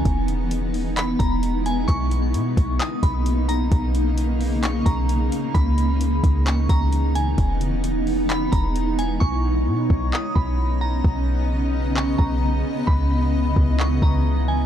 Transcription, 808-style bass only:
X:1
M:4/4
L:1/8
Q:1/4=131
K:B
V:1 name="808-style bass" clef=bass
E,,,4- E,,, E,,,3 | B,,,2 B,, B,,, z B,,,3 | B,,,4- B,,, B,,,2 z | C,,3 C,,2 C,,3 |
E,,,4- E,,, E,,,3 | B,,,2 B,, B,,, z B,,,3 | B,,,4- B,,, B,,,2 z | C,,3 C,,2 C,,3 |]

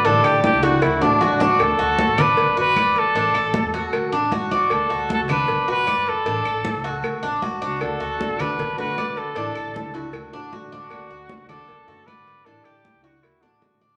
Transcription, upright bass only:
X:1
M:4/4
L:1/16
Q:1/4=155
K:D
V:1 name="Upright bass" clef=bass
A,,,2 z3 C,,3 D,,2 A,,,2 z A,,,3 | D,,2 D,,3 A,,,3 B,,,2 F,,2 z E,,3 | A,,,2 A,,,3 E,,3 D,,2 A,,,2 z A,,,3 | D,,2 D,,3 C,,3 B,,,2 F,,2 z F,,3 |
A,,,2 A,,,3 C,,3 D,,2 A,,,2 B,,,2 C,,2 | D,,2 D,,3 A,,,3 B,,,2 F,,2 z B,,,3 | A,,,2 A,,,3 C,,3 D,,2 A,,,2 z A,,,3 | D,,2 D,,3 C,,3 B,,,2 F,,2 z ^G,,,3 |
A,,,2 A,,,3 C,,3 D,,2 A,,,2 z A,,,3 |]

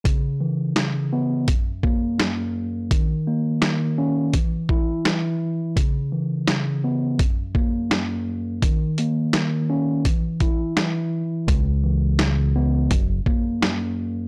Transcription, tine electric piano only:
X:1
M:4/4
L:1/8
Q:"Swing 16ths" 1/4=84
K:C#dor
V:1 name="Tine electric piano" clef=bass
C, E, C, B, F,, A, F,,2 | D, A, D, C E, E E,2 | C, E, C, B, F,, A, F,,2 | D, A, D, C E, E E,2 |
C, E, C, B, F,, A, F,,2 |]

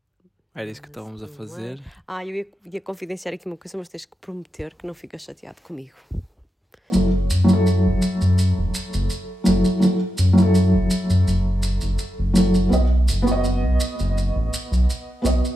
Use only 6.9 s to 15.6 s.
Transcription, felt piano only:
X:1
M:4/4
L:1/16
Q:1/4=83
K:F#dor
V:1 name="Felt piano"
[F,EA] z2 [F,EA]8- [F,EA]3 [F,EA]2 | [F,EA] z2 [F,EA]8- [F,EA]3 [F,EA]2 | [B,Fd] z2 [B,Fd]8- [B,Fd]3 [B,Fd]2 |]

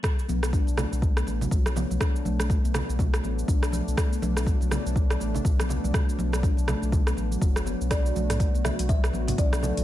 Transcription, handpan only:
X:1
M:4/4
L:1/16
Q:"Swing 16ths" 1/4=122
K:Bm
V:1 name="Handpan"
z2 B, z D z A, z2 B, z F, z2 B, z | D z A, z2 B, z F, z2 B, z D z A, z | z B, z F, z2 B, z D z A, z2 B, z F, | z2 B, z D z A, z2 B, z F, z2 B, z |
D z A, z2 B, z F, z2 B, z D z A, z |]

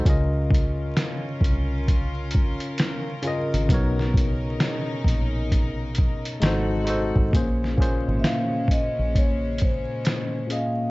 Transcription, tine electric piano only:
X:1
M:4/4
L:1/8
Q:"Swing 16ths" 1/4=66
K:Bbm
V:1 name="Tine electric piano"
[D,DFBe]3 z4 [D,DFBe] | [=B,,=B,^D^A^c]3 z3 [_A,EG=A=c] [_A,EG=Ac] | [B,,B,DAc] [B,,B,DAc]3 z3 [B,,B,DAe] |]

